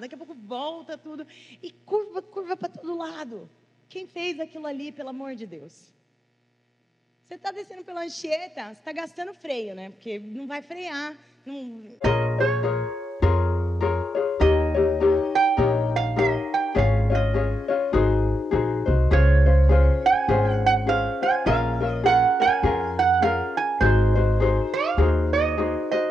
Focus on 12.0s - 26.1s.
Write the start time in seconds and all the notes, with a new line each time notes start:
12.04 A#1 F4 G#4 A#4 C#5 D#5
12.38 F4 G#4 C#5
12.63 F4 G#4 A#4 C#5
13.22 F2 F4 G#4 A#4 C#5
13.81 F4 G#4 A#4 C#5
14.15 F4 G#4 C#5
14.40 D#2 D#4 G4 A#4 C#5 D#5
14.74 D#4 G4 C#5
15.00 D#4 G4 A#4 C#5
15.35 G5
15.57 A#1 D#4 G4 A#4 C#5
15.96 F5
16.17 D#4 G4 A#4 C#5 D#5
16.54 G5
16.75 G#1 C#4 F4 G#4 C#5 F5
17.10 C#4 F4 C#5
17.15 D#5
17.34 C#4 F4 G#4 C#5
17.68 C#4 F4 C#5
17.93 G#1 D#4 F#4 G#4 C5
18.51 A#1 D#4 F#4 G#4 C5
18.86 C2 D#4 F#4 C5
19.11 C#2 C#4 F4 G#4 C5 C#5
19.46 C#4 F4 C5
19.69 C#4 F4 G#4 C5
20.06 G#5
20.28 G#1 C#4 F4 G#4 C5
20.53 F#5
20.66 F#5
20.87 C#4 F4 G#4 C5 F5
21.22 C#4 F4 C5 G#5
21.46 A#1 C#4 F4 G#4 A#4 F5
21.80 C#4 F4 A#4
21.89 D#5
22.03 C#4 F4 G#4 A#4 F#5
22.40 C#4 F4 A#4 G#5
22.63 F2 C#4 F4 G#4 A#4
22.99 F#5
23.22 C#4 F4 G#4 A#4 F5
23.57 G#5
23.80 G#1 D#4 F#4 G#4 C5
24.15 D#4 F#4 C5
24.40 D#4 F#4 G#4 C5
24.74 F5
24.97 D#2 D#4 F#4 G#4 C5
25.33 D#5
25.58 D#4 F#4 G#4 C5
25.91 D#4 F#4 C5 D#5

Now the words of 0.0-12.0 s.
daqui a pouco volta tudo, e curva, curva para todo lado. Quem fez aquilo ali, pelo amor de Deus? Você está descendo pela Anchieta, você está gastando freio, né? Porque não vai frear num,